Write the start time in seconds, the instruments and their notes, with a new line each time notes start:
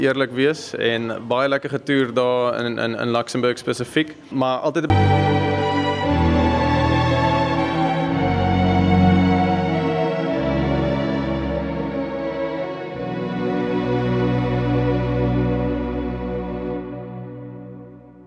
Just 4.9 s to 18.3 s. Already playing: viola section D3 E4, violin section G4 B4 G5
5.10 viola section D4, violin section D4
5.35 violin section B3
5.59 violin section G3 B5
5.82 violin section B3
6.05 double bass section E1, cello section E2, viola section E3, violin section G3 C#5 A5
6.32 violin section C#4
6.58 violin section E4
6.83 violin section G4
7.08 viola section C#4, violin section E4
7.35 violin section C#4
7.60 violin section G3 G5
7.87 violin section C#4
8.11 double bass section F#1, cello section F#2, violin section A#3 A#4 F#5
8.39 violin section C#4
8.67 violin section E4
8.94 violin section F#4
9.22 violin section E4
9.49 violin section C#4
9.76 violin section A#3 E5
10.07 violin section C#4
10.33 cello section C#2, double bass section C#2, violin section E4 D5
10.62 violin section F#4
10.92 violin section E4
11.23 violin section C#4
11.57 violin section A#3 C#5
11.90 violin section C#4
12.25 violin section E4
12.60 violin section F#4
12.94 double bass section B1, cello section B2, viola section F#3 D4, violin section F#4 B4